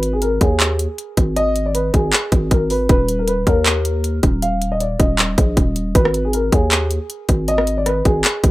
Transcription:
0.00 0.39 G#1 loud
0.00 0.11 B4 loud
0.00 closed hi-hat medium
0.13 0.20 G#4 medium
0.22 0.38 A#4 medium
0.22 closed hi-hat medium
0.41 0.87 D#2 loud
0.41 1.32 G#4 medium
0.41 kick medium
0.41 closed hi-hat medium
0.60 clap loud
0.60 closed hi-hat medium
0.79 closed hi-hat medium
0.98 closed hi-hat medium
1.17 1.91 G#1 loud
1.17 kick medium
1.17 closed hi-hat medium
1.36 1.64 D#5 loud
1.36 closed hi-hat medium
1.56 closed hi-hat medium
1.66 1.73 D5 medium
1.75 1.91 B4 medium
1.75 closed hi-hat medium
1.94 2.12 G#1 loud
1.94 2.48 G#4 medium
1.94 kick medium
1.94 closed hi-hat medium
2.13 clap loud
2.13 closed hi-hat medium
2.32 2.50 G#1 loud
2.32 kick loud
2.32 closed hi-hat medium
2.51 2.88 G#1 loud
2.51 2.67 A#4 medium
2.51 kick medium
2.51 closed hi-hat medium
2.70 2.86 B4 medium
2.70 open hi-hat medium
2.89 3.44 D#1 loud
2.89 3.17 B4 loud
2.89 kick loud
2.89 closed hi-hat medium
3.08 closed hi-hat medium
3.19 3.26 A#4 medium
3.28 3.44 B4 medium
3.28 closed hi-hat medium
3.47 4.20 D#2 loud
3.47 4.38 A#4 loud
3.47 kick medium
3.47 closed hi-hat medium
3.66 clap loud
3.66 closed hi-hat medium
3.85 closed hi-hat medium
4.04 closed hi-hat medium
4.23 4.97 D#1 loud
4.23 kick medium
4.23 closed hi-hat medium
4.42 4.70 F5 loud
4.42 closed hi-hat medium
4.62 closed hi-hat medium
4.72 4.79 D#5 medium
4.80 4.97 D5 medium
4.80 closed hi-hat medium
5.00 5.36 D#1 loud
5.00 5.91 D#5 medium
5.00 kick medium
5.00 closed hi-hat medium
5.19 clap loud
5.19 closed hi-hat medium
5.38 5.56 A#1 loud
5.38 kick loud
5.38 closed hi-hat medium
5.57 5.94 D#1 loud
5.57 kick medium
5.57 closed hi-hat medium
5.76 closed hi-hat medium
5.95 6.50 G#1 loud
5.95 6.23 B4 loud
5.95 kick loud
5.95 closed hi-hat medium
6.05 cross-stick medium
6.14 closed hi-hat medium
6.25 6.32 G#4 medium
6.33 6.50 A#4 medium
6.33 closed hi-hat medium
6.52 6.99 D#2 loud
6.52 7.44 G#4 medium
6.52 kick medium
6.52 closed hi-hat medium
6.71 clap loud
6.71 closed hi-hat medium
6.91 closed hi-hat medium
7.10 closed hi-hat medium
7.29 8.02 G#1 loud
7.29 kick medium
7.29 closed hi-hat medium
7.48 7.76 D#5 loud
7.48 closed hi-hat medium
7.58 cross-stick medium
7.67 closed hi-hat medium
7.77 7.85 D5 medium
7.86 8.02 B4 medium
7.86 cross-stick medium
7.86 closed hi-hat medium
8.05 8.24 G#1 loud
8.05 8.50 G#4 medium
8.05 kick medium
8.05 closed hi-hat medium
8.24 clap loud
8.24 closed hi-hat medium
8.44 8.50 G#1 loud
8.44 kick loud
8.44 closed hi-hat medium

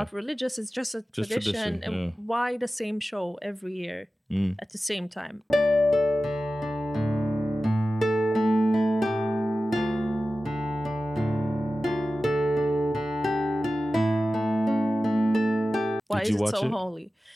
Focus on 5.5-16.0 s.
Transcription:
5.50 6.22 D3 medium
5.50 6.62 D5 loud
5.54 7.65 D2 medium
5.93 7.64 A4 medium
6.24 7.64 D3 medium
6.62 7.60 D4 soft
6.94 7.63 A2 medium
7.64 9.05 A2 medium
8.01 9.01 A4 loud
8.35 10.45 A3 medium
8.74 9.75 E4 soft
9.02 9.75 A2 medium
9.02 9.72 G4 medium
9.72 11.85 D2 medium
9.72 11.16 F4 medium
10.45 12.23 D3 medium
10.85 11.82 D4 soft
11.16 11.86 A2 medium
11.16 11.82 F4 soft
11.84 13.96 D2 medium
11.84 12.23 F4 medium
12.24 12.93 D3 medium
12.24 13.24 A4 medium
12.57 13.93 D4 soft
12.95 13.96 D3 medium
13.24 13.64 G4 medium
13.64 13.96 F4 medium
13.94 16.00 A2 medium
13.94 16.00 E4 medium
14.34 15.04 A3 medium
14.67 16.00 C#4 soft
15.04 16.00 A3 medium
15.35 15.74 A4 medium
15.74 16.00 G4 medium

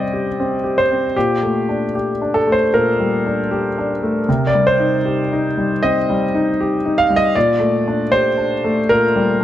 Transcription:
0.00 1.17 C3 soft
0.00 1.18 G3 soft
0.00 0.40 C4 soft
0.00 0.13 G4 soft
0.00 0.78 C5 medium
0.00 1.18 D5 medium
0.00 1.18 D#5 medium
0.13 0.54 G4 soft
0.40 0.80 C4 soft
0.64 1.05 G4 soft
0.78 1.16 C5 medium
0.92 1.16 C4 soft
1.16 2.69 A#2 soft
1.16 1.94 G4 medium
1.43 1.84 A3 soft
1.69 2.10 D4 soft
1.95 2.36 G4 soft
2.22 2.62 D4 soft
2.34 2.53 A4 medium
2.47 2.88 A3 soft
2.52 2.72 C5 medium
2.74 4.24 A#2 soft
2.74 4.47 A#4 medium
2.99 3.40 G3 soft
3.26 3.66 D4 soft
3.51 3.92 G4 soft
3.78 4.18 D4 soft
4.03 4.28 A3 soft
4.29 5.79 C3 medium
4.47 4.66 D5 medium
4.55 4.95 G3 soft
4.67 5.82 C5 medium
4.79 5.21 D#4 soft
5.05 5.46 G4 soft
5.33 5.73 D#4 soft
5.58 5.98 G3 soft
5.83 6.24 C4 soft
5.83 6.98 D#5 medium
6.10 6.50 G3 soft
6.35 6.75 D#4 soft
6.60 7.01 G4 soft
6.85 7.26 D#4 soft
6.98 7.17 F5 medium
7.10 7.36 G3 soft
7.16 7.35 D#5 medium
7.35 8.86 A#2 medium
7.35 8.12 D5 medium
7.60 8.01 A3 soft
7.88 8.29 D4 soft
8.12 8.54 G4 soft
8.12 8.89 C5 medium
8.38 8.79 D4 soft
8.64 9.05 A3 soft
8.89 9.44 A#2 soft
8.89 9.44 A#4 medium
9.16 9.44 G3 soft
9.40 9.44 D4 soft

